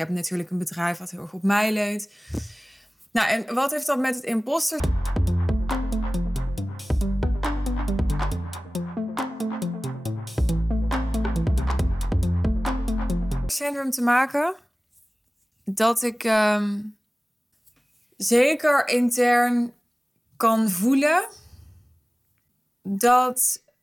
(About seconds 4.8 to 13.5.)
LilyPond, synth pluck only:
\new Staff \with { instrumentName = "Synth pluck" } { \clef bass \time 4/4 \key f \lydian \tempo 4 = 138 f,4 f8 a8 c'8 a8 f8 c8 | g,4 g8 b8 d'8 b8 g8 d8 | f,4 f8 a8 c'8 a8 f8 c8 | a,4 e8 a8 c'8 a8 e8 c8 |
f,4 f8 a8 c'8 a8 f8 c8 | }